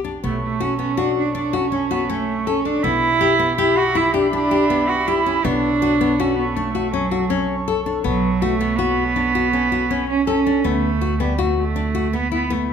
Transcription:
Already playing: upright bass B1
0.04 nylon-string guitar D4
0.24 upright bass B1, cello A3, nylon-string guitar B3, woodwind section A4 C#5 C#6
0.44 cello A3
0.60 cello C#4, nylon-string guitar F#4
0.79 nylon-string guitar B3, cello C#4
0.97 cello D4, nylon-string guitar F#4
1.17 cello D4
1.35 nylon-string guitar D4, cello D4
1.53 cello C#4, nylon-string guitar F#4
1.72 nylon-string guitar C#4
1.91 cello B3, nylon-string guitar F#4
2.09 cello A3, nylon-string guitar C#4
2.47 cello C#4, nylon-string guitar A4
2.65 nylon-string guitar D4, cello D4
2.83 upright bass B1, nylon-string guitar B3, cello E4, woodwind section G4 E5 B5
3.21 nylon-string guitar G4
3.39 nylon-string guitar B3
3.58 cello E4, nylon-string guitar G4
3.78 cello F#4
3.95 nylon-string guitar E4, cello E4
4.14 cello D4, nylon-string guitar G4
4.33 nylon-string guitar D4, cello D4
4.51 nylon-string guitar G4
4.70 nylon-string guitar B3
4.89 cello F#4
5.07 cello E4, nylon-string guitar G4
5.26 nylon-string guitar C#4
5.44 upright bass B1, nylon-string guitar B3, cello D4, woodwind section A4 C#5 C#6
5.82 nylon-string guitar F#4
6.01 nylon-string guitar B3
6.20 cello C#4, nylon-string guitar F#4
6.37 cello B3
6.56 cello A3, nylon-string guitar D4
6.75 nylon-string guitar F#4
6.94 cello F#3, nylon-string guitar C#4
7.11 nylon-string guitar F#4
7.30 nylon-string guitar C#4
7.68 nylon-string guitar A4
7.86 nylon-string guitar D4
8.04 upright bass B1, cello F#3, nylon-string guitar B3, woodwind section C#6
8.41 cello A3, nylon-string guitar F#4
8.60 nylon-string guitar B3
8.77 cello B3, nylon-string guitar F#4
9.16 nylon-string guitar D4
9.35 nylon-string guitar F#4
9.53 nylon-string guitar C#4
9.72 nylon-string guitar F#4
9.91 nylon-string guitar C#4
10.10 cello C#4
10.27 cello C#4, nylon-string guitar A4
10.46 nylon-string guitar D4
10.64 upright bass D2, cello A3, nylon-string guitar B3
11.01 nylon-string guitar F#4
11.20 cello G3, nylon-string guitar B3
11.38 cello A3, nylon-string guitar F#4
11.60 cello A3
11.76 nylon-string guitar D4
11.95 nylon-string guitar F#4
12.13 nylon-string guitar B3, cello B3
12.32 cello B3, nylon-string guitar E4
12.50 cello A3, nylon-string guitar B3

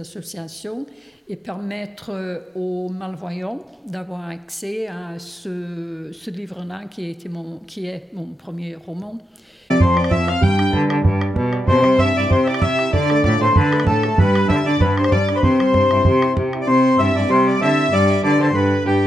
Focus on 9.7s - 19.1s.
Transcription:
Already playing: accordion D5
9.70 fiddle D5
9.79 cello F2, upright piano F3, accordion C5, fiddle C5, bodhran
9.96 upright piano C4, accordion D5, bodhran
10.04 bodhran
10.11 cello F2, upright piano F3, accordion E5, fiddle E5, bodhran
10.27 upright piano C4, accordion F5, fiddle F5, bodhran
10.41 cello G2, upright piano G3, accordion G5, fiddle G5, bodhran
10.58 upright piano D4, bodhran
10.73 cello D3, upright piano B4, bodhran
10.89 cello D3, upright piano D5, bodhran
11.04 cello G2, upright piano B4, bodhran
11.21 upright piano D5, bodhran
11.36 cello B2, upright piano B4, bodhran
11.52 upright piano D5, bodhran
11.67 cello C3, upright piano C3, fiddle C5, accordion C5, bodhran
11.84 upright piano G3, bodhran
11.98 cello G2, upright piano C4, fiddle E5, accordion E5, bodhran
12.15 cello G2, upright piano E4, accordion D5
12.30 cello C3, upright piano G4, fiddle C5, accordion C5, bodhran
12.44 upright piano E4, fiddle D5, accordion D5 E5, bodhran
12.54 bodhran
12.62 cello C3, upright piano G4, fiddle E5, accordion E5, bodhran
12.79 upright piano E4, bodhran
12.93 cello D3, upright piano D3, fiddle D5, accordion D5, bodhran
13.04 fiddle D5
13.10 upright piano A3, fiddle D5, bodhran
13.24 cello A2, upright piano F4, accordion D5, fiddle D5, bodhran
13.41 cello A2, upright piano A3, fiddle C5, accordion C5
13.55 cello D3, upright piano D3, fiddle B4, accordion B4, bodhran
13.72 upright piano A3, bodhran
13.80 bodhran
13.86 cello A2, upright piano D3, fiddle A4, accordion A4, bodhran
14.03 upright piano A3, bodhran
14.17 cello G2, upright piano G3, fiddle B4, accordion B4, bodhran
14.35 upright piano D4, bodhran
14.48 cello D3, upright piano G3, accordion E5, fiddle E5, bodhran
14.65 cello D3, upright piano D4, accordion D5, fiddle D5
14.80 cello G2, upright piano G3, accordion B4, fiddle B4, bodhran
14.97 upright piano D4, accordion C5, fiddle C5, bodhran
15.04 bodhran
15.11 cello G2, upright piano G3, accordion D5, fiddle D5, bodhran
15.29 upright piano D4, bodhran
15.35 accordion B4, fiddle B4 C5
15.43 upright piano C3, cello C3, accordion C5, fiddle C5, bodhran
15.59 upright piano G3, bodhran
15.74 cello G2, upright piano C4, bodhran
15.90 cello G2, upright piano E4, bodhran
16.05 cello C3, upright piano G4, bodhran
16.21 upright piano E4, bodhran
16.37 cello C3, upright piano G4, bodhran
16.53 upright piano E4, bodhran
16.61 accordion D5
16.67 upright piano C3, cello C3, accordion C5, fiddle C5
16.98 cello G2, upright piano C4 E4 G4, accordion E5, fiddle E5
17.16 cello G2, accordion D5
17.30 cello C3, upright piano G3, accordion C5, fiddle C5
17.47 accordion D5, fiddle D5
17.61 cello D3, upright piano C4 E4 G4, accordion E5, fiddle E5
17.92 cello G2, upright piano G3, accordion D5, fiddle D5
18.10 fiddle E5
18.23 cello D3, upright piano D4 G4 B4, accordion D5, fiddle D5
18.41 cello D3, fiddle C5, accordion C5
18.54 cello G2, upright piano D3, accordion B4, fiddle B4
18.85 cello G2, upright piano D4 G4 B4, fiddle G4, accordion G4

